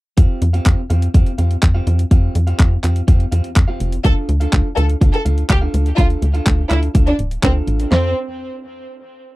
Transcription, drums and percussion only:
0.17 kick, closed hi-hat
0.42 closed hi-hat
0.54 closed hi-hat
0.66 kick, clap, closed hi-hat
0.90 closed hi-hat
1.02 closed hi-hat
1.14 kick, closed hi-hat
1.26 closed hi-hat
1.38 closed hi-hat
1.51 closed hi-hat
1.63 kick, clap, closed hi-hat
1.87 closed hi-hat
1.99 closed hi-hat
2.11 kick, closed hi-hat
2.35 closed hi-hat
2.47 closed hi-hat
2.60 kick, clap, closed hi-hat
2.84 clap, closed hi-hat
2.96 closed hi-hat
3.08 kick, closed hi-hat
3.20 closed hi-hat
3.32 closed hi-hat
3.44 closed hi-hat
3.56 kick, clap, closed hi-hat
3.80 closed hi-hat
3.92 closed hi-hat
4.05 kick, closed hi-hat
4.29 closed hi-hat
4.41 closed hi-hat
4.53 kick, clap, closed hi-hat
4.77 closed hi-hat
4.90 closed hi-hat
5.01 kick, closed hi-hat
5.14 closed hi-hat
5.26 closed hi-hat
5.38 closed hi-hat
5.50 kick, clap, closed hi-hat
5.74 closed hi-hat
5.86 closed hi-hat
5.98 kick, closed hi-hat
6.10 closed hi-hat
6.22 closed hi-hat
6.35 closed hi-hat
6.46 kick, clap, closed hi-hat
6.71 clap, closed hi-hat
6.83 closed hi-hat
6.95 kick, closed hi-hat
7.07 closed hi-hat
7.19 closed hi-hat
7.31 closed hi-hat
7.43 kick, clap, closed hi-hat
7.68 closed hi-hat
7.80 closed hi-hat
7.92 snare, clap

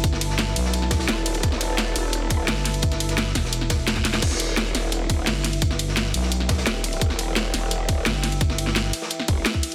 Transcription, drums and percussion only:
0.04 kick, closed hi-hat
0.13 snare
0.21 closed hi-hat, ride
0.30 snare
0.38 snare, closed hi-hat
0.48 snare
0.56 closed hi-hat, ride
0.65 snare
0.74 closed hi-hat
0.82 snare
0.91 kick, snare, closed hi-hat, ride
0.99 snare, closed hi-hat
1.08 snare, closed hi-hat
1.17 closed hi-hat
1.26 closed hi-hat, ride
1.34 closed hi-hat
1.43 kick, closed hi-hat
1.52 snare
1.61 closed hi-hat, ride
1.78 snare, closed hi-hat
1.87 closed hi-hat
1.96 closed hi-hat, ride
2.13 closed hi-hat
2.30 kick, closed hi-hat, ride
2.48 snare, closed hi-hat, open hi-hat
2.56 snare
2.65 snare, closed hi-hat, ride
2.74 closed hi-hat
2.82 kick, closed hi-hat
2.92 snare, closed hi-hat
3.00 closed hi-hat, ride
3.09 snare, closed hi-hat
3.18 snare, closed hi-hat
3.27 snare
3.35 kick, snare, closed hi-hat, ride
3.45 snare
3.53 closed hi-hat
3.61 snare
3.70 kick, snare, closed hi-hat, ride
3.79 closed hi-hat
3.88 snare, closed hi-hat
3.96 kick, snare, closed hi-hat
4.05 snare, closed hi-hat, ride
4.14 snare, closed hi-hat
4.22 kick, closed hi-hat, crash
4.31 snare
4.40 closed hi-hat, ride
4.57 snare, closed hi-hat
4.66 closed hi-hat
4.75 snare, closed hi-hat, ride
4.92 closed hi-hat
5.10 kick, closed hi-hat, ride
5.27 snare, closed hi-hat, open hi-hat
5.36 snare
5.44 snare, closed hi-hat, ride
5.53 closed hi-hat
5.62 kick, closed hi-hat
5.70 snare
5.79 closed hi-hat, ride
5.88 snare
5.97 snare, closed hi-hat
6.05 snare
6.14 closed hi-hat, ride
6.23 snare
6.32 closed hi-hat
6.40 snare
6.49 kick, snare, closed hi-hat, ride
6.58 snare, closed hi-hat
6.66 snare, closed hi-hat
6.76 closed hi-hat
6.84 closed hi-hat, ride
6.93 closed hi-hat
7.01 kick, closed hi-hat
7.10 snare
7.19 closed hi-hat, ride
7.36 snare, closed hi-hat
7.45 closed hi-hat
7.54 snare, closed hi-hat, ride
7.71 closed hi-hat
7.89 kick, closed hi-hat, ride
8.06 snare, closed hi-hat, open hi-hat
8.15 snare
8.24 snare, closed hi-hat, ride
8.32 closed hi-hat
8.41 kick, closed hi-hat
8.50 snare
8.58 closed hi-hat, ride
8.67 snare
8.76 snare, closed hi-hat
8.85 snare
8.93 closed hi-hat, ride
9.02 snare
9.10 closed hi-hat
9.20 snare
9.28 kick, closed hi-hat, ride
9.46 snare, closed hi-hat
9.54 kick
9.63 closed hi-hat, ride

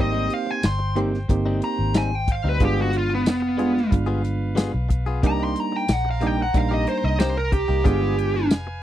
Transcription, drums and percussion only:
0.30 closed hi-hat
0.63 snare, closed hi-hat, tambourine
0.96 closed hi-hat
1.14 snare
1.29 kick, closed hi-hat
1.62 closed hi-hat
1.94 snare, closed hi-hat, tambourine
2.28 kick, closed hi-hat
2.60 kick, closed hi-hat
2.93 closed hi-hat
3.26 snare, closed hi-hat, tambourine
3.59 closed hi-hat
3.77 snare
3.92 kick, closed hi-hat
4.25 closed hi-hat
4.57 snare, closed hi-hat, tambourine
4.90 kick, closed hi-hat
5.23 kick, closed hi-hat
5.56 closed hi-hat
5.88 snare, closed hi-hat, tambourine
6.21 closed hi-hat
6.54 kick, closed hi-hat
6.87 closed hi-hat
7.20 snare, closed hi-hat, tambourine
7.52 kick, closed hi-hat
7.85 kick, closed hi-hat
8.19 closed hi-hat
8.51 snare, closed hi-hat, tambourine

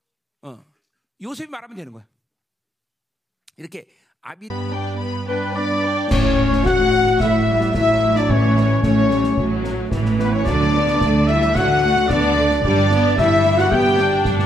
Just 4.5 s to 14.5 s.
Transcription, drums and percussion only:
6.11 concert bass drum, snare, crash
6.53 snare
6.66 concert bass drum, snare
7.07 snare
7.20 concert bass drum, snare
7.61 snare
7.74 concert bass drum, snare
8.16 snare
8.29 concert bass drum
8.57 snare
8.83 concert bass drum, snare
9.11 snare
9.24 snare
9.37 concert bass drum
9.64 snare
9.91 concert bass drum, snare
10.05 snare
10.19 snare
10.47 concert bass drum, snare, crash
10.88 snare
11.01 concert bass drum, snare
11.42 snare
11.55 concert bass drum, snare
11.96 snare
12.10 concert bass drum, snare
12.51 snare
12.64 concert bass drum
12.91 snare
13.18 concert bass drum, snare
13.45 snare
13.58 snare
13.71 concert bass drum
13.98 snare
14.25 concert bass drum, snare
14.39 snare

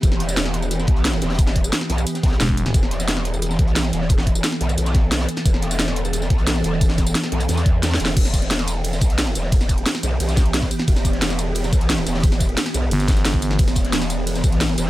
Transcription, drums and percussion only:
0.03 kick, closed hi-hat, tambourine
0.12 snare
0.20 snare, closed hi-hat
0.29 snare, closed hi-hat, tambourine
0.37 snare, closed hi-hat, tambourine
0.45 snare
0.54 closed hi-hat
0.62 closed hi-hat, tambourine
0.71 closed hi-hat, tambourine
0.79 snare, tambourine
0.87 kick, closed hi-hat
0.96 closed hi-hat
1.04 snare, closed hi-hat, open hi-hat, tambourine
1.13 snare
1.22 snare, closed hi-hat, tambourine
1.30 snare, closed hi-hat
1.34 snare, closed hi-hat
1.38 kick, closed hi-hat, tambourine
1.47 snare
1.55 kick, closed hi-hat
1.64 closed hi-hat, tambourine
1.73 snare, closed hi-hat, tambourine
1.81 snare
1.90 closed hi-hat
1.98 closed hi-hat, tambourine
2.07 closed hi-hat, tambourine
2.15 snare, closed hi-hat, tambourine
2.23 kick, snare, closed hi-hat
2.28 snare, closed hi-hat
2.32 snare, closed hi-hat
2.40 snare, closed hi-hat, tambourine
2.49 kick, snare
2.57 closed hi-hat, tambourine
2.66 snare
2.74 kick, closed hi-hat, tambourine
2.83 snare
2.91 snare, closed hi-hat
3.00 snare, closed hi-hat, tambourine
3.08 snare, closed hi-hat, tambourine
3.17 snare
3.25 closed hi-hat
3.34 closed hi-hat, tambourine
3.42 closed hi-hat, tambourine
3.50 snare, tambourine
3.59 kick, closed hi-hat
3.67 closed hi-hat
3.75 snare, closed hi-hat, open hi-hat, tambourine
3.85 snare
3.93 snare, closed hi-hat, tambourine
4.02 snare
4.09 kick, closed hi-hat, tambourine
4.18 snare
4.27 kick, closed hi-hat
4.35 closed hi-hat, tambourine
4.43 snare, closed hi-hat, tambourine
4.52 snare
4.61 closed hi-hat
4.69 closed hi-hat, tambourine
4.78 closed hi-hat, tambourine
4.86 snare, closed hi-hat, tambourine
4.94 kick, snare, closed hi-hat
5.12 snare, closed hi-hat, tambourine
5.19 snare, closed hi-hat
5.29 closed hi-hat, tambourine
5.37 snare, closed hi-hat
5.46 kick, closed hi-hat, tambourine
5.54 snare
5.62 snare, closed hi-hat
5.71 snare, closed hi-hat, tambourine
5.79 snare, closed hi-hat, tambourine
5.88 snare
5.96 closed hi-hat
6.05 closed hi-hat, tambourine
6.13 closed hi-hat, tambourine
6.22 snare, tambourine
6.30 kick, closed hi-hat
6.38 closed hi-hat
6.47 snare, closed hi-hat, open hi-hat, tambourine
6.56 snare
6.64 snare, closed hi-hat, tambourine
6.73 snare
6.81 kick, closed hi-hat, tambourine
6.90 snare
6.98 kick, snare, closed hi-hat, tambourine
7.06 snare, closed hi-hat, tambourine
7.15 snare, closed hi-hat, tambourine
7.23 snare, closed hi-hat
7.32 snare, closed hi-hat
7.40 closed hi-hat, tambourine
7.48 snare, closed hi-hat, tambourine
7.53 snare, closed hi-hat
7.57 snare, closed hi-hat, tambourine
7.66 kick, closed hi-hat
7.83 snare, closed hi-hat, tambourine
7.91 snare, closed hi-hat
7.94 snare
7.99 snare, closed hi-hat, tambourine
8.05 snare
8.08 snare, closed hi-hat
8.16 kick, closed hi-hat, crash, ride
8.25 snare, tambourine
8.34 kick, snare, closed hi-hat, tambourine
8.42 snare, closed hi-hat
8.50 snare, closed hi-hat, ride
8.58 snare, tambourine
8.68 closed hi-hat, tambourine
8.84 closed hi-hat, ride
8.93 snare, closed hi-hat, tambourine
9.01 kick, closed hi-hat, tambourine
9.10 closed hi-hat
9.18 snare, closed hi-hat, open hi-hat, ride
9.27 snare
9.35 snare, closed hi-hat, tambourine
9.44 snare
9.52 kick, closed hi-hat, ride
9.61 snare, tambourine
9.69 kick, closed hi-hat, tambourine
9.78 closed hi-hat
9.86 snare, closed hi-hat, ride
9.95 snare, tambourine
10.03 closed hi-hat, tambourine
10.20 closed hi-hat, ride
10.28 snare, closed hi-hat, tambourine
10.37 kick, snare, closed hi-hat, tambourine
10.46 closed hi-hat
10.54 snare, closed hi-hat, ride
10.62 kick, snare, closed hi-hat
10.71 closed hi-hat, tambourine
10.79 snare, closed hi-hat
10.88 kick, closed hi-hat, ride
10.96 snare, tambourine
11.05 kick, snare, closed hi-hat, tambourine
11.13 snare, closed hi-hat
11.22 snare, closed hi-hat, ride
11.30 snare, tambourine
11.38 closed hi-hat, tambourine
11.55 closed hi-hat, ride
11.64 snare, closed hi-hat, tambourine
11.73 kick, closed hi-hat, tambourine
11.81 closed hi-hat
11.90 snare, closed hi-hat, open hi-hat, ride
11.98 snare
12.06 snare, closed hi-hat, tambourine
12.15 snare, closed hi-hat
12.19 snare, closed hi-hat
12.24 kick, closed hi-hat, ride
12.32 snare, tambourine
12.40 kick, closed hi-hat, tambourine
12.49 closed hi-hat
12.57 snare, closed hi-hat, ride
12.66 snare, tambourine
12.74 closed hi-hat, tambourine
12.91 closed hi-hat, ride
13.00 snare, closed hi-hat, tambourine
13.08 kick, snare, closed hi-hat, tambourine
13.12 snare, closed hi-hat
13.17 snare, closed hi-hat
13.25 snare, closed hi-hat, ride
13.34 kick, snare
13.42 closed hi-hat, tambourine
13.51 snare
13.59 kick, closed hi-hat, ride
13.68 snare, tambourine
13.75 kick, snare, closed hi-hat, tambourine
13.85 snare, closed hi-hat
13.93 snare, closed hi-hat, ride
14.01 snare, tambourine
14.10 closed hi-hat, tambourine
14.27 closed hi-hat, ride
14.35 snare, closed hi-hat, tambourine
14.44 kick, closed hi-hat, tambourine
14.52 closed hi-hat
14.60 snare, closed hi-hat, open hi-hat, ride
14.69 snare
14.77 snare, closed hi-hat, tambourine
14.86 snare

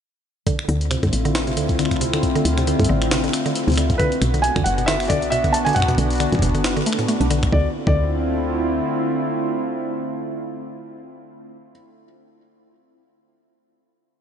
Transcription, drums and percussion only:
0.47 kick, closed hi-hat
0.59 finger snap
0.69 closed hi-hat
0.81 closed hi-hat
0.91 finger snap, closed hi-hat
1.03 kick, closed hi-hat
1.13 closed hi-hat
1.25 closed hi-hat
1.35 finger snap, snare, closed hi-hat
1.47 closed hi-hat
1.57 closed hi-hat
1.69 kick, closed hi-hat
1.79 finger snap, closed hi-hat
1.85 finger snap
1.91 finger snap, kick, closed hi-hat
1.96 finger snap
2.01 closed hi-hat
2.13 finger snap, closed hi-hat
2.23 kick, closed hi-hat
2.36 closed hi-hat
2.45 closed hi-hat
2.58 finger snap, closed hi-hat
2.67 closed hi-hat
2.80 kick, closed hi-hat
2.84 closed hi-hat
3.02 finger snap, closed hi-hat
3.11 snare, closed hi-hat
3.24 closed hi-hat
3.33 finger snap, closed hi-hat
3.46 closed hi-hat
3.55 closed hi-hat
3.68 closed hi-hat
3.70 closed hi-hat
3.72 closed hi-hat
3.74 closed hi-hat
3.76 finger snap, closed hi-hat
3.78 closed hi-hat
3.90 kick, closed hi-hat
4.00 kick, closed hi-hat
4.12 closed hi-hat
4.22 finger snap, closed hi-hat
4.34 closed hi-hat
4.44 closed hi-hat
4.56 finger snap, kick, closed hi-hat
4.66 closed hi-hat
4.78 closed hi-hat
4.88 snare, closed hi-hat
5.00 finger snap, closed hi-hat
5.03 closed hi-hat
5.05 closed hi-hat
5.08 kick, closed hi-hat
5.10 closed hi-hat
5.22 closed hi-hat
5.32 closed hi-hat
5.44 kick, closed hi-hat
5.54 closed hi-hat
5.66 closed hi-hat
5.69 closed hi-hat
5.73 kick, closed hi-hat
5.76 kick, closed hi-hat
5.80 finger snap, kick, closed hi-hat
5.83 closed hi-hat
5.88 kick, closed hi-hat
5.91 kick
5.95 kick, closed hi-hat
6.10 closed hi-hat
6.13 closed hi-hat
6.15 closed hi-hat
6.18 finger snap, closed hi-hat
6.20 closed hi-hat
6.23 closed hi-hat
6.26 closed hi-hat
6.29 kick, closed hi-hat
6.33 kick, closed hi-hat
6.39 kick
6.42 kick, closed hi-hat
6.46 kick
6.50 kick
6.55 closed hi-hat
6.64 finger snap, snare
6.77 closed hi-hat
6.86 closed hi-hat
6.93 finger snap
6.99 closed hi-hat
7.08 closed hi-hat
7.21 closed hi-hat
7.31 closed hi-hat
7.43 finger snap, kick, closed hi-hat
7.53 kick
7.87 kick

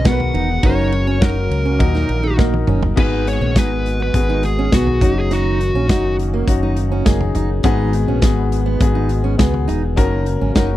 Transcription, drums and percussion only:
0.05 kick, snare, ride
0.20 floor tom
0.35 ride
0.63 kick, ride
0.92 ride
1.22 kick, snare, ride
1.51 ride
1.80 kick, ride
1.95 snare
2.09 ride
2.39 kick, snare
2.54 high tom
2.67 mid tom
2.83 floor tom
2.97 kick, crash
3.27 closed hi-hat
3.56 kick, snare, closed hi-hat
3.86 closed hi-hat
4.14 kick, closed hi-hat
4.43 closed hi-hat
4.72 kick, snare, closed hi-hat
4.87 floor tom
5.01 kick, closed hi-hat, floor tom
5.31 closed hi-hat
5.61 closed hi-hat
5.89 kick, snare, closed hi-hat
6.19 closed hi-hat
6.48 kick, closed hi-hat
6.77 closed hi-hat
7.06 kick, snare, closed hi-hat
7.21 floor tom
7.35 closed hi-hat, floor tom
7.63 kick, closed hi-hat
7.93 closed hi-hat
8.22 kick, snare, closed hi-hat
8.52 closed hi-hat
8.80 kick, closed hi-hat
9.09 closed hi-hat
9.39 kick, snare, closed hi-hat
9.54 floor tom
9.69 closed hi-hat, floor tom
9.97 kick, closed hi-hat
10.26 closed hi-hat
10.55 kick, snare, closed hi-hat

